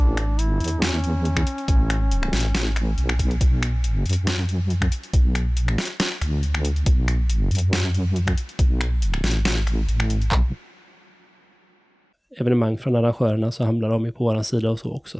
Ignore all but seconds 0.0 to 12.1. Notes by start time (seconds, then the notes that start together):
Already playing: A1 D4
0.17 finger snap, closed hi-hat
0.39 G#1 E4, closed hi-hat
0.60 E2, closed hi-hat
0.64 closed hi-hat
0.68 closed hi-hat
0.82 C#4, snare, closed hi-hat
1.04 closed hi-hat
1.25 closed hi-hat
1.37 finger snap, kick
1.47 open hi-hat
1.58 closed hi-hat
1.68 A1, kick, closed hi-hat
1.90 finger snap, closed hi-hat
2.12 closed hi-hat
2.23 finger snap
2.33 A1, snare, closed hi-hat, open hi-hat
2.40 closed hi-hat
2.55 snare, closed hi-hat
2.76 finger snap, closed hi-hat
2.98 B1, closed hi-hat
3.09 finger snap
3.19 kick, open hi-hat
3.31 closed hi-hat
3.41 B1, kick, closed hi-hat
3.63 finger snap, closed hi-hat
3.84 closed hi-hat
4.06 F#2, closed hi-hat
4.09 closed hi-hat
4.13 closed hi-hat
4.27 snare, closed hi-hat
4.49 closed hi-hat
4.70 closed hi-hat
4.82 finger snap, kick
4.92 closed hi-hat
5.03 closed hi-hat
5.13 B1, kick, closed hi-hat
5.35 finger snap, closed hi-hat
5.57 A#1, closed hi-hat
5.68 finger snap
5.78 snare, closed hi-hat
5.82 closed hi-hat
5.85 closed hi-hat
6.00 snare, closed hi-hat
6.21 D2, finger snap, closed hi-hat
6.43 closed hi-hat
6.54 finger snap
6.65 closed hi-hat
6.76 closed hi-hat
6.86 B1, kick, closed hi-hat
7.08 finger snap, closed hi-hat
7.30 closed hi-hat
7.51 F#2, closed hi-hat
7.55 closed hi-hat
7.58 closed hi-hat
7.73 snare, closed hi-hat
7.95 closed hi-hat
8.16 closed hi-hat
8.27 finger snap, kick
8.38 closed hi-hat
8.49 closed hi-hat
8.59 B1, kick, closed hi-hat
8.81 finger snap, closed hi-hat
9.02 closed hi-hat
9.14 finger snap
9.24 A1, snare, closed hi-hat
9.28 closed hi-hat
9.31 closed hi-hat
9.45 snare, closed hi-hat
9.67 finger snap, closed hi-hat
9.88 A1, closed hi-hat
10.00 finger snap
10.10 closed hi-hat
10.22 closed hi-hat
10.32 B1, kick, clap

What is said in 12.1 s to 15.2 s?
evenemang från arrangörerna så hamnar de ju på vår sida och så också.